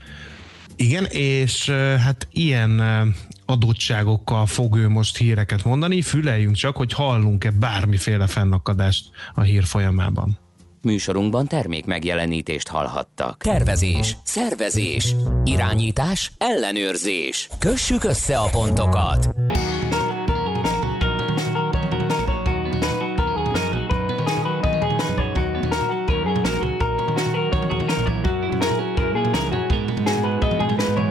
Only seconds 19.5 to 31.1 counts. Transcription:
<<
  \new Staff \with { instrumentName = "Clean electric guitar" } { \time 4/4 \key b \major \tempo 4 = 166 fis'4 ais'8 fis'8 ais'8 gis'8 ais'8 fis'8 | ais'4 fis'8 ais'8 cis''8 fis'8 ais'8 cis''8 | fis'4 b'8 fis'8 ais'8 gis'8 ais'8 fis'8 | b'4 gis'8 b'8 dis''8 gis'8 b'8 cis''8 |
fis'4 ais'8 fis'8 ais'8 gis'8 ais'8 fis'8 | ais'4 fis'8 ais'8 cis''8 fis'8 ais'8 cis''8 | fis'4 ais'8 fis'8 ais'8 gis'8 ais'8 fis'8 | r4 gis'8 b'8 dis''8 gis'8 b'8 cis''8 | }
  \new Staff \with { instrumentName = "Clean electric guitar" } { \time 4/4 \key b \major << { r8 cis'8 fis'4 b16 cis'16 ais'8 dis'16 fis'8. | r8 cis'8 fis'4 cis'8 ais'8 dis'16 fis'8. | r8 b16 cis'16 dis'4 b16 cis'16 gis'8 dis'4~ | dis'8 b16 cis'16 dis'4 b16 cis'16 gis'8 dis'4~ |
dis'8 b16 cis'16 fis'4 cis'8 ais'8 fis'4 | r8 cis'8 fis'4 cis'8 gis'16 ais'4~ ais'16 | r8 e'8 gis'4 e'8 gis'8 gis'4 | <gis b fis' ais'>8 b8 fis'4 b8 gis'16 ais'4~ ais'16 | } \\ { <dis fis>4. fis2 fis8 | dis4. fis2 fis8 | dis4. fis2 fis8 | dis4. fis2 fis8 |
dis4. fis2 fis8 | dis4. fis4. dis8 e8 | fis4. cis'2 cis'8 | gis,4. gis4. dis8 e8 | } >> }
  \new Staff \with { instrumentName = "Fingered electric bass" } { \clef bass \time 4/4 \key b \major dis,8. dis,8 r8. dis,8 fis,8 ais,,8 cis,16 r16 | ais,,8 r16 dis4~ dis16 dis8 dis,16 dis8 ais,,8. | dis,8. dis,8 r8. dis,8 dis,8 fis,8 ais,,16 r16 | fis,8 r16 dis4~ dis16 dis8 dis,16 dis8 fis,8. |
dis,8. dis,8 r8. dis,8 fis,8 ais,,8 cis,16 r16 | ais,,8 r16 dis4~ dis16 dis8 dis,16 dis8 ais,,8. | fis,8. fis,8 r8. fis,8 ais,8 cis,8 fis,16 r16 | gis,8 r16 gis,4~ gis,16 gis,8 gis,16 gis,8 gis,8. | }
  \new DrumStaff \with { instrumentName = "Drums" } \drummode { \time 4/4 <cymc bd tomfh>8. tomfh16 sn16 tomfh8. <bd tomfh>8. tomfh16 <sn toml>8 tomfh8 | <bd tomfh>8 tomfh16 tomfh16 sn16 tomfh8. <bd tomfh>16 toml16 tomfh16 tomfh16 <sn toml>16 tomfh16 <bd tomfh>8 | <bd tomfh>8. tomfh16 sn16 tomfh8. <bd tomfh>8. tomfh16 <sn toml>8 tomfh8 | <bd tomfh>8 tomfh16 tomfh16 sn16 tomfh8. <bd tomfh>16 toml16 tomfh16 tomfh16 <sn toml>16 tomfh16 <bd tomfh>8 |
<bd tomfh>8. tomfh16 sn16 tomfh8. <bd tomfh>8. tomfh16 <sn toml>8 tomfh8 | <bd tomfh>8 tomfh16 tomfh16 sn16 tomfh8. <bd tomfh>16 toml16 tomfh16 tomfh16 <sn toml>16 tomfh16 <bd tomfh>8 | <bd tomfh>8. tomfh16 sn16 tomfh8. <bd tomfh>8. tomfh16 <sn toml>8 tomfh8 | <bd tomfh>8 tomfh16 tomfh16 sn16 tomfh8. <bd tomfh>16 toml16 tomfh16 tomfh16 sn8 tomfh8 | }
>>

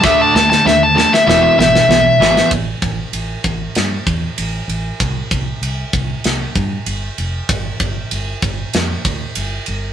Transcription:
<<
  \new Staff \with { instrumentName = "Lead electric guitar" } { \time 4/4 \key a \minor \tempo 4 = 96 e''16 a''16 a''16 a''16 e''16 a''16 a''16 e''16 e''16 e''16 e''4. | r1 | r1 | r1 | }
  \new Staff \with { instrumentName = "Distorted electric guitar" } { \clef bass \time 4/4 \key a \minor <d a d'>8 <d a>8 <d a>8 <d a>8 <e, b, e>8 <e, b,>8 <e, b,>8 <e, b, e>8 | r1 | r1 | r1 | }
  \new Staff \with { instrumentName = "Overdriven electric guitar" } { \clef bass \time 4/4 \key a \minor <d a d'>8 <d a>8 <d a>8 <d a>8 <e, b, e>8 <e, b,>8 <e, b,>8 <e, b, e>8 | r1 | r1 | r1 | }
  \new Staff \with { instrumentName = "Fingered electric bass" } { \clef bass \time 4/4 \key a \minor d,8 d,8 dis,4 e,,8 gis,,8 b,,8 gis,,8 | a,,8 a,,8 a,,8 a,,8 g,8 e,8 a,,8 a,,8 | c,8 c,8 c,8 c,8 c,8 g,8 g,,8 f,,8 | g,,8 g,,8 g,,8 g,,8 f,8 d,8 g,,8 g,,8 | }
  \new DrumStaff \with { instrumentName = "Drums" } \drummode { \time 4/4 <bd sn>8 sn16 sn16 sn8 sn16 sn16 sn8 sn16 sn16 sn8 sn16 sn16 | <bd cymr>8 <bd cymr>8 cymr8 <bd cymr>8 <cymr sn>8 <bd cymr>8 cymr8 cymr8 | <bd cymr>8 <bd cymr>8 cymr8 <bd cymr>8 <cymr sn>8 <bd cymr>8 cymr8 cymr8 | <bd cymr>8 <bd cymr>8 cymr8 <bd cymr>8 <cymr sn>8 <bd cymr>8 cymr8 cymr8 | }
>>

